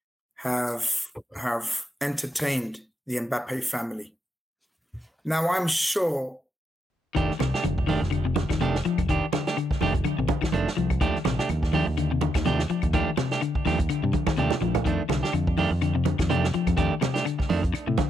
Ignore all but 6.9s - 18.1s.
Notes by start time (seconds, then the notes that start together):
7.15 F1 D#3 A3 D4 G4, kick, closed hi-hat
7.31 snare
7.39 C2 C3, muted clean electric guitar stroke, snare, closed hi-hat, high conga, claves
7.54 A3 D4 G4, snare
7.64 F1 D3, muted clean electric guitar stroke, closed hi-hat, high conga, claves
7.78 muted clean electric guitar stroke, kick
7.87 D#3 A3 D4 G4, open hi-hat, high conga
8.02 F1, muted clean electric guitar stroke, snare
8.11 D3, closed hi-hat, claves
8.25 C3, muted clean electric guitar stroke
8.36 D3, snare, closed hi-hat, high conga
8.49 F1 D#3, muted clean electric guitar stroke, kick, snare, closed hi-hat, claves
8.61 C3 D#3 A3 D4 G4, closed hi-hat, high conga
8.75 snare
8.85 F3, muted clean electric guitar stroke, closed hi-hat
8.98 F1, muted clean electric guitar stroke, kick, closed hi-hat, claves
9.09 D#3 D4 G4, muted clean electric guitar stroke, kick, closed hi-hat
9.33 D3, muted clean electric guitar stroke, snare, closed hi-hat, high conga, claves
9.47 A3 D4 G4, snare, closed hi-hat
9.57 D3, muted clean electric guitar stroke, closed hi-hat, claves
9.71 muted clean electric guitar stroke, kick, snare
9.81 F1 D#3 A3 D4 G4, open hi-hat, high conga
9.94 muted clean electric guitar stroke, kick, closed hi-hat
10.04 D3, closed hi-hat, high conga, claves
10.18 A1 C3, muted clean electric guitar stroke
10.28 D3, kick, closed hi-hat, high conga
10.42 D#3, muted fingered electric bass stroke, muted clean electric guitar stroke, kick, snare, claves
10.52 F1 D#3 A3 D4, muted clean electric guitar stroke, closed hi-hat, high conga
10.68 snare
10.77 C2 F3, muted clean electric guitar stroke, closed hi-hat
10.90 muted clean electric guitar stroke, kick, closed hi-hat, claves
11.01 D#2 D#3 F3 A3 D4 G4, kick, closed hi-hat
11.15 snare
11.25 A#1 C3, muted clean electric guitar stroke, snare, closed hi-hat, high conga, claves
11.39 A3 D4 G4, snare
11.49 D#2, muted clean electric guitar stroke, closed hi-hat, high conga, claves
11.63 muted clean electric guitar stroke, kick, snare
11.73 D#3 F3 A3 D4 G4, open hi-hat, high conga
11.87 D#2, muted clean electric guitar stroke
11.97 D3, closed hi-hat, claves
12.11 C3, muted clean electric guitar stroke
12.21 D3, closed hi-hat, high conga
12.34 D#2 D#3, muted clean electric guitar stroke, kick, snare, closed hi-hat, claves
12.45 C3 F3 A3 D4 G4, snare, closed hi-hat, high conga
12.59 snare
12.69 F3, muted fingered electric bass stroke, muted clean electric guitar stroke, closed hi-hat
12.82 D#2, muted clean electric guitar stroke, kick, closed hi-hat, claves
12.93 D#3 F3 A3 D4 G4, kick, closed hi-hat
13.17 C3, muted clean electric guitar stroke, snare, closed hi-hat, high conga, claves
13.31 A3 D4 G4, snare, closed hi-hat
13.41 D3, muted clean electric guitar stroke, closed hi-hat, claves
13.55 muted clean electric guitar stroke, kick
13.65 D#2 D#3 F3 A3 D4 G4, snare, open hi-hat, high conga
13.79 muted clean electric guitar stroke, kick, closed hi-hat
13.89 D3, closed hi-hat, claves
14.03 G2 C3, muted clean electric guitar stroke
14.13 D3, kick, closed hi-hat, high conga
14.27 D#3, muted fingered electric bass stroke, muted clean electric guitar stroke, kick, snare, high conga, claves
14.37 D#2 C3 F3 A3 D4 G4, closed hi-hat
14.50 snare, low conga
14.61 A#1 F3, muted clean electric guitar stroke, closed hi-hat, low conga
14.75 muted clean electric guitar stroke, kick, closed hi-hat, low conga, claves
14.85 F2 D#3 A3 D4, muted clean electric guitar stroke, kick, closed hi-hat
15.09 C2 D3, muted clean electric guitar stroke, snare, closed hi-hat, high conga, claves
15.23 D4 G4, snare
15.33 F2 D3, muted clean electric guitar stroke, closed hi-hat, claves
15.47 muted clean electric guitar stroke, kick
15.57 D#3 A3 D4 G4, open hi-hat, high conga
15.71 F2, muted clean electric guitar stroke
15.82 D3, closed hi-hat, claves
15.95 C3, muted clean electric guitar stroke
16.05 D3, closed hi-hat, high conga
16.19 F2 D#3, muted clean electric guitar stroke, kick, snare, closed hi-hat, claves
16.29 C3 D#3 A3 D4 G4, closed hi-hat, high conga
16.44 snare
16.53 F3, muted clean electric guitar stroke, muted fingered electric bass stroke, closed hi-hat
16.67 F2, muted clean electric guitar stroke, kick, closed hi-hat, high conga, claves
16.77 D#3 A3 D4 G4, kick, closed hi-hat
17.01 C3, muted clean electric guitar stroke, snare, closed hi-hat, high conga, claves
17.14 A3 D4 G4, snare, closed hi-hat
17.25 D3, muted clean electric guitar stroke, closed hi-hat, claves
17.39 muted clean electric guitar stroke, kick, snare
17.49 F2 D#3 A3 D4, open hi-hat, high conga
17.63 muted clean electric guitar stroke, kick, closed hi-hat
17.74 muted clean electric guitar stroke, closed hi-hat, claves
17.87 A2 C3, muted clean electric guitar stroke
17.98 D3, kick, snare, closed hi-hat, high conga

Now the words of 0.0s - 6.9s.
have have entertained the Mbappe family. Now I'm sure